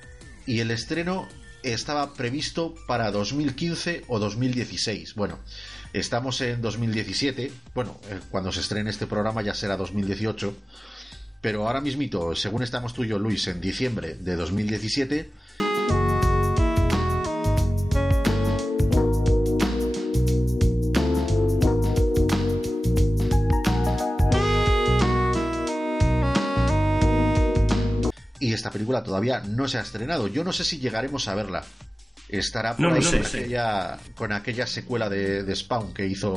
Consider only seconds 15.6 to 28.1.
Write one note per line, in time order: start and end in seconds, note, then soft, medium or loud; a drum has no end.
15.60 15.85 G#3 medium
15.60 15.86 B3 medium
15.60 15.87 D#4 medium
15.60 15.88 F#4 medium
15.60 15.92 G#4 loud
15.75 snare soft
15.75 shaker soft
15.88 16.17 F#1 medium
15.88 18.20 A#3 medium
15.88 16.57 F#4 loud
15.88 18.21 D#5 soft
15.88 closed hi-hat medium
15.92 18.22 E3 soft
15.92 18.24 G#4 medium
16.09 shaker soft
16.22 16.51 F#1 medium
16.22 kick loud
16.22 closed hi-hat medium
16.22 shaker soft
16.43 shaker soft
16.56 16.94 E4 medium
16.56 kick medium
16.56 closed hi-hat medium
16.76 17.16 E1 medium
16.76 kick medium
16.76 closed hi-hat soft
16.76 shaker soft
16.90 17.28 F#4 medium
16.90 finger snap medium
16.90 snare loud
16.90 clap medium
16.90 closed hi-hat medium
16.90 shaker medium
17.10 shaker soft
17.24 17.67 D#4 medium
17.24 muted fingered electric bass stroke soft
17.24 closed hi-hat medium
17.44 17.56 G#1 medium
17.44 closed hi-hat soft
17.44 shaker soft
17.57 17.86 F#1 medium
17.57 kick medium
17.57 closed hi-hat medium
17.57 shaker medium
17.78 shaker soft
17.91 18.08 F#1 medium
17.91 18.25 C#4 medium
17.91 kick medium
17.91 closed hi-hat medium
17.91 shaker soft
18.10 kick medium
18.10 shaker soft
18.25 18.53 G1 loud
18.25 18.93 A#3 medium
18.25 18.93 C#4 medium
18.25 18.77 C#4 medium
18.25 18.94 E4 medium
18.25 18.94 A4 medium
18.25 finger snap medium
18.25 snare medium
18.25 clap medium
18.25 closed hi-hat medium
18.25 shaker medium
18.45 snare soft
18.45 shaker soft
18.59 closed hi-hat medium
18.79 18.91 G1 medium
18.79 kick medium
18.79 shaker soft
18.91 19.61 G#1 loud
18.91 20.90 B3 medium
18.91 20.91 D#4 medium
18.91 kick loud
18.91 closed hi-hat medium
18.91 shaker soft
18.95 20.92 F#4 medium
18.95 20.93 A#4 medium
19.13 shaker soft
19.26 kick medium
19.26 closed hi-hat medium
19.46 closed hi-hat soft
19.46 shaker medium
19.60 19.88 A#1 medium
19.60 finger snap medium
19.60 snare loud
19.60 clap medium
19.60 closed hi-hat medium
19.60 shaker medium
19.80 shaker soft
19.94 snare soft
19.94 closed hi-hat medium
20.14 20.53 B1 medium
20.14 closed hi-hat soft
20.14 shaker soft
20.27 closed hi-hat medium
20.27 shaker medium
20.48 shaker soft
20.61 20.96 A#1 medium
20.61 kick medium
20.61 closed hi-hat medium
20.61 shaker soft
20.82 shaker soft
20.95 21.23 D2 medium
20.95 21.63 C4 medium
20.95 21.63 E4 medium
20.95 21.64 F4 medium
20.95 finger snap medium
20.95 snare medium
20.95 clap medium
20.95 closed hi-hat medium
20.95 shaker medium
20.99 21.64 A4 medium
21.15 snare soft
21.15 shaker soft
21.28 21.57 G1 medium
21.28 closed hi-hat medium
21.49 shaker soft
21.61 21.90 G#1 loud
21.61 24.27 B3 medium
21.61 24.28 D#4 medium
21.61 kick loud
21.61 closed hi-hat medium
21.61 shaker soft
21.65 24.29 F#4 medium
21.65 24.30 A#4 medium
21.82 snare soft
21.82 shaker soft
21.96 kick medium
21.96 closed hi-hat medium
21.96 shaker soft
22.15 22.55 F#1 medium
22.15 kick medium
22.15 closed hi-hat soft
22.15 shaker medium
22.29 finger snap medium
22.29 snare loud
22.29 clap medium
22.29 closed hi-hat medium
22.29 shaker medium
22.49 shaker soft
22.63 muted fingered electric bass stroke soft
22.63 closed hi-hat medium
22.63 shaker soft
22.84 22.95 A#1 medium
22.84 closed hi-hat soft
22.84 shaker soft
22.96 23.25 G#1 medium
22.96 kick medium
22.96 closed hi-hat medium
22.96 shaker medium
23.17 snare soft
23.17 shaker soft
23.31 23.48 G#1 medium
23.31 23.50 G#5 medium
23.31 kick medium
23.31 closed hi-hat medium
23.31 shaker soft
23.50 23.65 A#5 medium
23.50 kick medium
23.50 shaker soft
23.65 23.93 A#1 medium
23.65 23.84 F#5 medium
23.65 finger snap medium
23.65 snare medium
23.65 clap medium
23.65 closed hi-hat medium
23.65 shaker medium
23.84 23.99 D#5 medium
23.84 23.98 G#5 medium
23.84 snare soft
23.84 shaker soft
23.98 24.31 D#5 medium
23.98 24.19 F#5 medium
23.98 closed hi-hat medium
23.98 shaker soft
24.19 24.30 G1 medium
24.19 24.52 G#5 medium
24.19 kick medium
24.19 shaker soft
24.30 24.60 G#1 loud
24.30 26.97 B3 medium
24.30 25.03 G#4 loud
24.30 26.98 D#5 medium
24.30 kick loud
24.30 closed hi-hat medium
24.30 crash medium
24.35 26.99 F#4 medium
24.35 24.42 A4 medium
24.43 27.03 A#4 medium
24.66 kick medium
24.66 closed hi-hat medium
24.86 25.35 B1 medium
24.86 closed hi-hat soft
24.99 25.34 F#4 loud
24.99 snare loud
24.99 clap medium
24.99 closed hi-hat medium
25.33 25.62 A#1 medium
25.33 25.70 E4 medium
25.33 snare soft
25.33 closed hi-hat medium
25.53 closed hi-hat soft
25.67 26.24 D#4 medium
25.67 closed hi-hat medium
26.00 26.28 B1 medium
26.00 kick medium
26.00 closed hi-hat medium
26.23 26.71 C#4 medium
26.35 snare loud
26.35 clap medium
26.35 closed hi-hat medium
26.56 26.67 A#1 medium
26.56 snare soft
26.68 26.97 G1 medium
26.68 28.04 D#4 medium
26.68 closed hi-hat medium
27.01 27.29 G#1 loud
27.01 27.10 A#3 medium
27.01 28.03 D#4 medium
27.01 28.04 F#4 medium
27.01 28.05 A#4 medium
27.01 kick loud
27.01 closed hi-hat medium
27.09 28.02 B3 medium
27.35 kick medium
27.35 closed hi-hat medium
27.55 28.04 G#1 medium
27.55 kick medium
27.55 closed hi-hat soft
27.69 snare loud
27.69 clap medium
27.69 closed hi-hat medium
28.03 28.11 A#1 loud
28.03 28.11 B3 soft
28.03 28.11 D#4 soft
28.03 28.11 F#4 soft
28.03 28.11 A4 soft
28.03 closed hi-hat medium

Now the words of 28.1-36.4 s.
y esta película todavía no se ha estrenado. Yo no sé si llegaremos a verla. Estará por No, ahí no con, aquella, con aquella secuela de, de Spawn que hizo